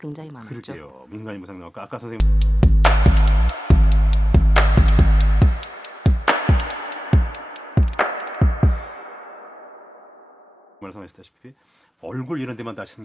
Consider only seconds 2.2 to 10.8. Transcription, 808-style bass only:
2.20 2.60 G#1 loud
2.63 3.04 G#1 loud
3.06 3.40 G#1 loud
3.38 3.48 A#1 loud
3.70 4.32 G#1 loud
4.35 4.76 G#1 loud
4.77 4.98 G#1 loud
4.99 5.40 G#1 loud

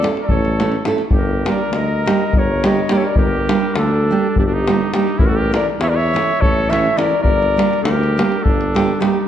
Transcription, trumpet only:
0.22 0.29 A#4 medium
0.27 0.84 A4 medium
1.14 1.48 G4 medium
1.47 1.74 A#4 medium
1.74 2.37 A#4 medium
2.37 2.68 A#4 medium
2.66 2.94 C#5 medium
2.93 2.99 A#4 medium
2.98 3.05 A4 medium
3.03 3.16 A#4 medium
3.18 3.77 G4 medium
3.76 4.37 D4 medium
4.39 4.45 D4 medium
4.45 4.55 D4 medium
4.54 4.94 D#4 medium
4.96 5.19 D#4 medium
5.18 5.28 E4 medium
5.27 5.38 F#4 medium
5.36 5.54 G4 medium
5.55 5.66 A#4 medium
5.82 5.91 C#5 medium
5.90 5.97 A#4 medium
5.95 6.42 C#5 medium
6.41 6.73 A4 medium
6.71 6.99 C#5 medium
6.98 7.22 A#4 medium
7.23 7.80 A#4 medium
7.84 8.45 G4 medium
8.43 9.03 D4 medium
9.01 9.27 D#4 medium

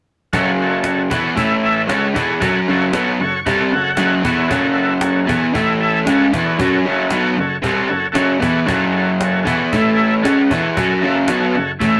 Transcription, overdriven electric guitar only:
0.33 1.11 F#2 medium
0.33 1.10 C#3 medium
0.33 1.11 F#3 loud
1.10 1.35 E3 loud
1.10 1.36 B3 medium
1.10 1.37 E4 medium
1.36 1.87 A2 medium
1.36 1.88 E3 medium
1.36 1.89 A3 medium
1.87 2.14 C#3 medium
1.87 2.14 G#3 medium
1.87 2.15 C#4 medium
2.14 2.40 E3 medium
2.14 2.41 B3 medium
2.14 2.41 E4 medium
2.40 2.67 F#3 medium
2.40 2.67 C#4 loud
2.40 2.68 F#4 medium
2.68 2.93 F#2 medium
2.68 2.92 C#3 loud
2.68 2.93 F#3 loud
2.93 3.19 B2 medium
2.93 3.20 F#3 medium
2.93 3.20 B3 loud
3.19 3.41 F#2 medium
3.19 3.42 C#3 medium
3.46 3.72 C3 medium
3.46 3.72 G3 medium
3.46 3.72 C4 loud
3.72 3.93 F#2 medium
3.72 3.93 C#3 medium
3.98 4.24 F#2 loud
3.98 4.22 C#3 loud
3.98 4.24 F#3 loud
4.23 4.49 E3 medium
4.23 4.50 B3 medium
4.23 4.50 E4 medium
4.49 5.27 F#2 medium
4.49 5.27 C#3 loud
4.49 5.27 F#3 loud
5.27 5.53 E3 medium
5.27 5.54 B3 loud
5.27 5.54 E4 medium
5.54 6.05 A2 loud
5.54 6.06 E3 medium
5.54 6.07 A3 loud
6.05 6.32 C#3 medium
6.05 6.32 G#3 medium
6.05 6.33 C#4 medium
6.33 6.58 E3 medium
6.33 6.59 B3 medium
6.33 6.59 E4 medium
6.59 6.85 F#3 medium
6.59 6.85 C#4 medium
6.59 6.86 F#4 loud
6.85 7.11 F#2 medium
6.85 7.11 C#3 medium
6.85 7.11 F#3 loud
7.12 7.36 B2 medium
7.12 7.37 F#3 loud
7.12 7.38 B3 loud
7.36 7.58 F#2 medium
7.36 7.58 C#3 medium
7.62 7.88 C3 medium
7.62 7.89 G3 medium
7.62 7.89 C4 loud
7.89 8.11 F#2 medium
7.89 8.11 C#3 medium
8.14 8.41 F#2 medium
8.14 8.40 C#3 medium
8.14 8.40 F#3 medium
8.40 8.67 E3 medium
8.40 8.67 B3 medium
8.40 8.68 E4 medium
8.66 9.45 F#2 medium
8.66 9.44 C#3 loud
8.66 9.45 F#3 loud
9.45 9.71 E3 medium
9.45 9.71 B3 loud
9.45 9.72 E4 loud
9.73 10.24 A2 medium
9.73 10.25 E3 medium
9.73 10.25 A3 loud
10.25 10.50 C#3 medium
10.25 10.51 G#3 medium
10.25 10.51 C#4 medium
10.52 10.76 E3 medium
10.52 10.77 B3 medium
10.52 10.78 E4 medium
10.77 11.02 F#3 medium
10.77 11.03 C#4 loud
10.77 11.03 F#4 loud
11.01 11.28 F#2 medium
11.01 11.28 C#3 medium
11.01 11.28 F#3 loud
11.29 11.54 B2 medium
11.29 11.55 F#3 loud
11.29 11.55 B3 loud
11.55 11.76 F#2 medium
11.55 11.76 C#3 medium
11.80 11.99 A2 medium
11.80 11.99 E3 loud
11.80 11.99 A3 medium

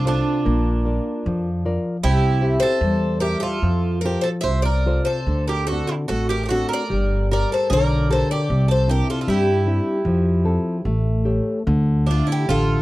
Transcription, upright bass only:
0.00 0.19 C2 medium
0.46 0.98 A#1 medium
1.26 1.76 F2 medium
2.04 2.54 C2 medium
2.81 3.34 E2 loud
3.62 4.16 F2 medium
4.44 4.98 C2 medium
5.26 5.80 D2 medium
6.09 6.62 A1 medium
6.91 7.43 G1 medium
7.71 8.22 B1 medium
8.50 9.00 C2 medium
9.28 9.78 G2 medium
10.05 10.56 F2 medium
10.85 11.38 A1 medium
11.67 12.20 D2 loud
12.49 12.75 A1 medium

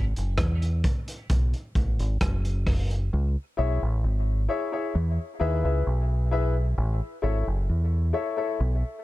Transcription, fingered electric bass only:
0.00 0.15 G#1 loud
0.17 0.38 F#1 medium
0.39 0.82 E2 loud
1.30 1.52 B1 loud
1.76 1.98 A1 loud
2.00 2.20 G#1 medium
2.21 3.08 F#1 medium
3.13 3.35 C#2 loud
3.59 3.81 B1 medium
3.83 4.03 A1 medium
4.04 4.47 G#1 medium
4.95 5.17 E2 loud
5.41 5.63 D#2 medium
5.65 5.85 C#2 medium
5.87 6.73 B1 medium
6.78 7.00 A1 loud
7.23 7.45 G#1 loud
7.47 7.67 F#1 medium
7.69 8.12 E2 loud
8.60 8.82 B1 loud

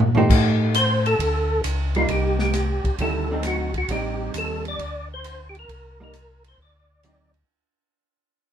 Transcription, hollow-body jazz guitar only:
0.17 0.73 A3 medium
0.17 0.73 D#4 medium
0.17 0.73 G4 medium
0.17 0.73 C5 medium
1.96 2.52 G3 medium
1.96 2.53 A#3 medium
1.96 2.53 D#4 medium
3.01 3.28 D#3 soft
3.01 3.28 G3 medium
3.01 3.28 C#4 soft
3.01 3.28 E4 medium
3.31 3.69 D3 soft
3.31 3.69 F#3 soft
3.31 3.70 C4 soft
3.31 3.70 D#4 medium
3.91 4.80 G3 soft
3.91 4.80 C4 soft
3.91 4.80 D#4 medium
6.00 6.13 G3 medium
6.00 6.13 A#3 medium
6.00 6.14 D#4 medium
7.04 7.31 D3 medium
7.04 7.31 F#3 medium
7.04 7.32 C4 medium
7.04 7.32 D#4 medium

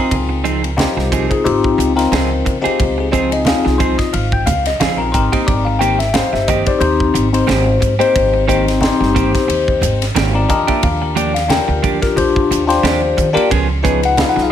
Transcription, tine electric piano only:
0.00 0.69 C4 medium
0.00 0.69 D#4 medium
0.00 0.70 F4 medium
0.00 0.70 G#4 medium
0.00 1.61 A#4 medium
0.77 1.25 C4 medium
0.77 1.25 D#4 medium
0.77 1.25 F4 medium
0.77 1.25 G4 loud
1.30 1.43 C4 medium
1.30 1.43 D#4 medium
1.30 1.44 F4 medium
1.30 1.44 G#4 medium
1.45 1.92 C4 medium
1.45 1.92 D#4 medium
1.45 1.92 F4 medium
1.45 1.92 G4 medium
1.96 2.57 C4 medium
1.96 2.57 D#4 medium
1.96 2.57 F4 medium
1.96 2.57 A#4 loud
2.61 3.07 C4 medium
2.61 3.07 D#4 medium
2.61 3.08 F4 medium
2.61 3.08 G4 loud
3.00 3.11 G#4 medium
3.11 3.43 C4 medium
3.11 3.43 D#4 medium
3.11 3.43 F4 medium
3.11 3.43 G#4 medium
3.11 3.31 C5 medium
3.33 3.47 D#5 medium
3.46 4.69 C4 medium
3.46 4.69 D#4 medium
3.46 4.69 F4 medium
3.46 3.63 G#4 medium
3.46 3.65 F5 medium
3.64 3.79 G#4 soft
3.78 3.97 C5 medium
3.98 4.13 D#5 medium
4.13 4.31 F5 medium
4.33 4.47 G5 medium
4.46 4.64 F5 medium
4.67 4.80 D#5 medium
4.80 4.98 F5 medium
4.97 5.13 C4 medium
4.97 5.13 D#4 medium
4.97 5.13 F4 medium
4.97 5.14 G#4 medium
4.97 5.13 A#4 medium
5.12 6.06 C4 medium
5.12 6.06 D#4 medium
5.12 6.06 G4 medium
5.12 6.07 A#4 medium
5.12 5.31 C5 medium
5.32 5.47 D#5 medium
5.47 5.65 D5 medium
5.65 5.80 F5 medium
5.79 5.98 G5 loud
5.99 6.13 E5 medium
6.14 6.61 C4 medium
6.14 6.61 D#4 medium
6.14 6.62 G4 medium
6.14 6.62 C5 medium
6.14 6.32 F5 medium
6.33 6.47 E5 medium
6.48 6.66 D#5 medium
6.66 6.78 C4 medium
6.66 6.79 D#4 medium
6.66 6.79 G4 medium
6.66 6.79 C5 medium
6.66 6.81 D5 medium
6.79 7.27 C4 medium
6.79 7.28 D#4 medium
6.79 7.28 G4 medium
6.79 7.28 C5 medium
7.33 7.93 C4 medium
7.33 7.93 D#4 medium
7.33 7.94 G4 medium
7.33 7.94 C5 medium
8.00 8.44 C4 medium
8.00 8.44 D#4 medium
8.00 8.44 G4 medium
8.00 8.45 C5 loud
8.48 8.79 C4 medium
8.48 8.79 D#4 medium
8.48 8.80 G4 medium
8.48 8.79 C5 medium
8.81 10.05 C4 medium
8.81 10.05 D#4 medium
8.81 10.05 G4 medium
8.81 10.05 C5 loud
10.34 10.49 C4 medium
10.34 10.49 D#4 medium
10.34 10.49 G4 medium
10.34 10.49 A#4 medium
10.34 10.49 D5 medium
10.49 11.42 D4 medium
10.49 11.42 F4 medium
10.49 11.42 G4 medium
10.49 11.01 A#4 medium
10.49 10.68 D#5 medium
10.69 10.83 E5 medium
10.83 11.01 F5 medium
11.02 11.16 A#4 soft
11.17 11.35 D5 medium
11.34 11.49 F5 medium
11.48 11.96 D4 medium
11.48 11.97 F4 medium
11.48 11.97 G4 medium
11.48 11.97 A#4 medium
11.48 12.80 G5 medium
12.01 12.15 D4 medium
12.01 12.15 F4 medium
12.01 12.15 G4 medium
12.01 12.16 A#4 medium
12.16 12.64 D4 medium
12.16 12.64 F4 medium
12.16 12.64 G4 medium
12.16 12.64 C5 medium
12.67 13.28 D4 medium
12.67 13.29 F4 medium
12.67 13.29 G4 medium
12.67 13.29 C5 loud
13.33 13.49 D4 loud
13.33 13.50 F4 loud
13.33 13.50 G4 medium
13.33 13.50 A#4 loud
13.83 14.14 D#4 medium
13.83 14.14 F4 medium
13.83 14.15 G#4 medium
13.83 14.15 B4 medium
14.05 14.19 F#5 medium
14.17 14.52 D#4 medium
14.17 14.52 F4 medium
14.17 14.52 G#4 medium
14.17 14.52 B4 medium
14.17 14.30 F5 medium
14.29 14.40 F#5 medium
14.43 14.52 F5 medium

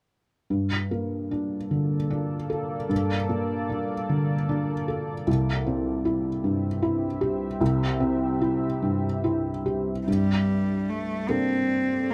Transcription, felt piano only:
0.50 2.87 G2 soft
0.91 1.55 A#3 soft
1.31 1.95 D4 soft
1.71 2.35 D3 soft
2.10 2.75 D4 soft
2.50 3.14 A4 soft
2.89 5.23 G2 soft
3.29 3.94 A#3 soft
3.70 4.33 D4 soft
4.09 4.72 D3 soft
4.49 5.12 D4 soft
4.88 5.28 A4 soft
5.27 7.56 C2 soft
5.66 6.28 C4 soft
6.05 6.67 E4 soft
6.44 7.06 G2 soft
6.82 7.45 E4 soft
7.21 7.84 G4 soft
7.61 10.03 C2 soft
8.00 8.65 C4 soft
8.41 9.06 E4 soft
8.82 9.48 G2 soft
9.24 9.91 E4 soft
9.66 10.08 G4 soft
10.07 11.25 G2 soft
11.29 12.14 A#3 soft
11.29 12.14 D4 soft
11.29 12.14 A4 soft

